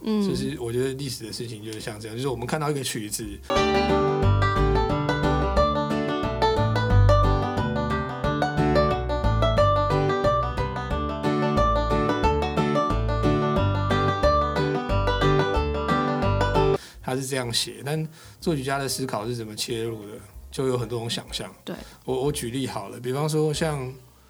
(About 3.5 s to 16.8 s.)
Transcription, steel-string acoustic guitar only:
3.55 D3
3.88 D3 G3 B3 G4
4.22 G2
4.56 D3 G3 B3 G4
4.75 B3 G4
4.89 D3
5.23 D3 G3 B3 G4
5.42 B3 G4
5.56 D3
5.90 D3 A3 D4 F#4
6.08 D4 F#4
6.23 B2
6.56 A2
6.90 G2
7.23 D3 G3 B3 G4
7.42 B3 G4
7.57 B2
7.90 C3
8.24 D3
8.57 D3 A3 D4 F#4
8.90 B2
9.24 A2
9.57 G2
9.90 D3 G3 B3 G4
10.08 B3 G4
10.24 B2
10.57 C3
10.91 D3
11.23 D3 A3 D4 F#4
11.57 A2
11.90 D3 A3 D4 F#4
12.08 D4 F#4
12.24 D3
12.56 D3 A3 D4 F#4
12.75 D4 F#4
12.90 A2
13.23 D3 A3 D4 F#4
13.56 G2
13.90 D3 G3 B3 G4
14.08 B3 G4
14.23 D3
14.56 D3 G3 B3 G4
14.74 B3 G4
14.89 G2
15.22 D3 G3 B3 G4
15.41 B3 G4
15.55 D3
15.89 D3 G3 B3 G4
16.22 G2
16.54 D3 G3 B3 G4

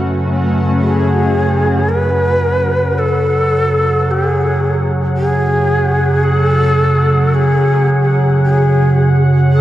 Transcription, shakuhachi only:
0.82 G#4
1.89 B4
2.98 A4
4.11 G4
4.27 G#4
5.17 G#4
6.24 A4
7.34 G#4
8.44 G#4
9.52 A4

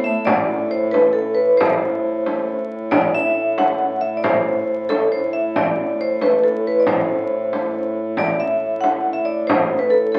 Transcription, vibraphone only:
0.04 A3 E5
0.25 D5
0.71 C5
0.91 B4
1.13 A4
1.35 B4
1.57 C5
2.91 D5
3.15 E5
3.58 F#5
4.01 E5
4.17 D5
4.24 C5
4.89 A4
5.12 C5
5.33 E5
5.56 D5
6.01 C5
6.22 B4
6.44 A4
6.67 B4
6.80 D5
6.88 C5
8.18 D5
8.40 E5
8.81 F#5
9.13 E5
9.25 D5
9.47 C5
9.79 B4
9.90 A4
10.12 A4

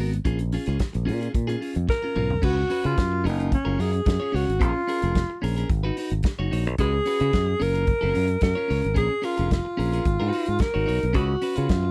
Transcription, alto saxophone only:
1.90 A#4
2.44 F#4
2.86 F4
3.27 D#4
3.54 C#4
3.81 G#4
4.35 F#4
4.63 F4
6.80 G#4
7.62 A#4
8.43 A#4
8.97 G#4
9.25 F4
9.53 F4
10.61 A#4
11.15 F#4
11.57 F4

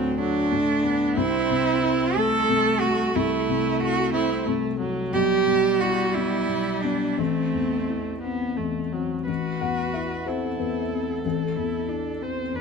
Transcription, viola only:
Already playing: F#3
0.18 F#3
0.51 A3
0.83 B3
1.16 C4
2.17 A3
3.16 A3
4.14 C4
4.47 A3
4.79 F#3
5.13 G3
7.18 A3
8.22 B3
8.57 A3
8.92 F#3
9.28 B4
10.27 A4
12.23 C5
12.55 B4

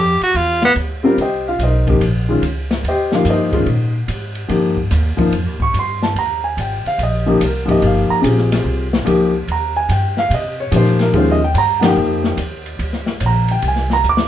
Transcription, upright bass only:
Already playing: F2
0.21 muted upright bass stroke
0.34 E2
0.75 D2
1.17 C2
1.59 B1
2.00 A#1
2.42 C#2
2.84 D#2
3.25 G2
3.66 A#2
4.08 G#2
4.49 G2
4.91 D#2
5.18 muted upright bass stroke
5.31 F2
5.46 D#2
5.59 C2
5.74 G2
6.15 D#2
6.57 G#1
6.85 muted upright bass stroke
6.98 A#1
7.41 C2
7.82 G1
8.10 muted upright bass stroke
8.23 A#1
8.64 C2
9.06 C#2
9.48 D#2
9.89 G2
10.30 C3
10.72 A#2
11.13 D#2
11.54 G2
11.96 F2
12.37 D#2
12.79 D2
13.20 A#1
13.63 C2
14.04 D2

